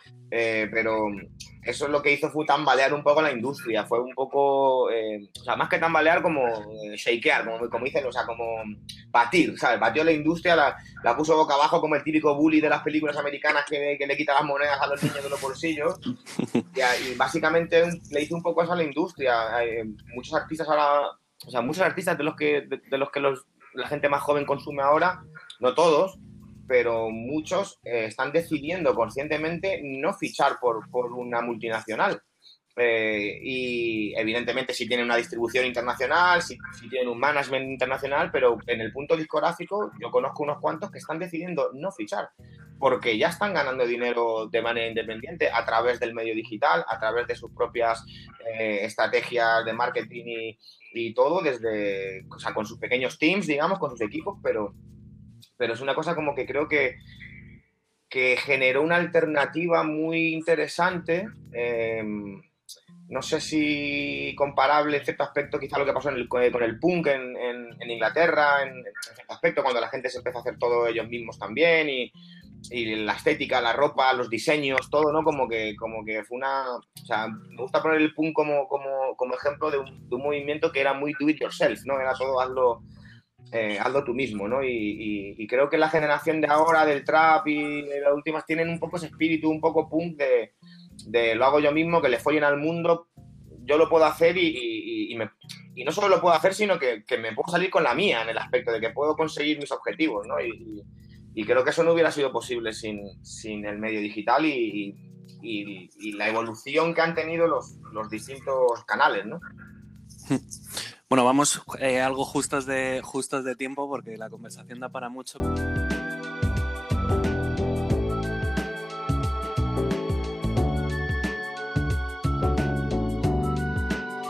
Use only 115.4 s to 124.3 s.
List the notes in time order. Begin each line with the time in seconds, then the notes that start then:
Already playing: E1 E3 B3 D4 G4 B4 E5 G5 D6
115.43 E6, shaker
115.56 G6, closed hi-hat, shaker
115.76 kick, shaker
115.90 snare, closed hi-hat, shaker
116.10 shaker
116.23 F#6, closed hi-hat
116.42 G1, kick, closed hi-hat, shaker
116.57 kick, closed hi-hat, shaker
116.76 shaker
116.90 F#1 E6, kick, closed hi-hat, shaker
117.09 E3 B3 D4 G4, kick, snare, shaker
117.24 E1 F#6, snare, closed hi-hat, shaker
117.43 shaker
117.57 E1 E3 B3 D4 G4, closed hi-hat
117.76 shaker
117.89 A1 E3 A3 C#4 G4 A4 C#6, kick, closed hi-hat, shaker
118.09 E6, shaker
118.23 G6, closed hi-hat, shaker
118.43 kick, shaker
118.57 snare, closed hi-hat, shaker
118.77 shaker
118.89 E6, closed hi-hat
119.09 C#2, kick, closed hi-hat, shaker
119.23 kick, closed hi-hat, shaker
119.42 snare, shaker
119.57 B1, kick, closed hi-hat, shaker
119.76 E3 A3 C#4 G4, shaker
119.91 snare, closed hi-hat, shaker
120.10 kick, shaker
120.24 closed hi-hat
120.43 A1, shaker
120.55 D2 D3 A3 C#4 F#4 F#5, kick, closed hi-hat, shaker
120.75 F#6, shaker
120.90 A6, closed hi-hat, shaker
121.09 kick, shaker
121.24 snare, closed hi-hat, shaker
121.43 shaker
121.56 F#6, closed hi-hat
121.76 D2, kick, closed hi-hat, shaker
121.90 kick, closed hi-hat, shaker
122.09 shaker
122.23 C#2 E6, kick, closed hi-hat, shaker
122.41 D3 A3 C#4 F#4, kick, snare, shaker
122.57 C#2 F#6, snare, closed hi-hat, shaker
122.76 shaker
122.90 A1 D3 A3 C#4 F#4, closed hi-hat
123.09 shaker
123.23 D2 D3 G3 B3 F#4 B5, kick, closed hi-hat, shaker
123.43 E6, shaker
123.56 F#6, closed hi-hat, shaker
123.76 kick, shaker
123.90 snare, closed hi-hat, shaker
124.10 shaker
124.23 D6, open hi-hat, shaker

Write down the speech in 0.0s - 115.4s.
Eh, pero eso es lo que hizo fue tambalear un poco la industria, fue un poco, eh, o sea, más que tambalear, como shakear, como, como dicen, o sea, como batir, ¿sabes? Batió la industria, la, la, puso boca abajo como el típico bully de las películas americanas que, que le quita las monedas a los niños de los bolsillos. Y, básicamente le hizo un poco eso a la industria. muchos artistas ahora o sea, muchos artistas de los que, de, los que los, la gente más joven consume ahora, no todos, pero muchos eh, están decidiendo conscientemente no fichar por, por una multinacional. Eh, y evidentemente si tienen una distribución internacional, si, tienen un management internacional, pero en el punto discográfico yo conozco unos cuantos que están decidiendo no fichar, porque ya están ganando dinero de manera independiente a través del medio digital, a través de sus propias eh, estrategias de marketing y, y, todo, desde, o sea, con sus pequeños teams, digamos, con sus equipos, pero, pero es una cosa como que creo que que generó una alternativa muy interesante. Eh, no sé si comparable en cierto aspecto quizá lo que pasó con el punk en, Inglaterra, en, cierto aspecto, cuando la gente se empezó a hacer todo ellos mismos también y, la estética, la ropa, los diseños, todo, ¿no? Como que, como que fue una... O sea, me gusta poner el punk como, como, ejemplo de un, movimiento que era muy do it yourself, ¿no? Era todo hazlo, eh, hazlo tú mismo, ¿no? Y, y, creo que la generación de ahora del trap y de las últimas tienen un poco ese espíritu, un poco punk de de lo hago yo mismo, que le follen al mundo, yo lo puedo hacer y, no solo lo puedo hacer, sino que, me puedo salir con la mía en el aspecto de que puedo conseguir mis objetivos, ¿no? Y, creo que eso no hubiera sido posible sin, el medio digital y, la evolución que han tenido los, los distintos canales, ¿no? Bueno, vamos eh, algo justos de, justos de tiempo porque la conversación da para mucho,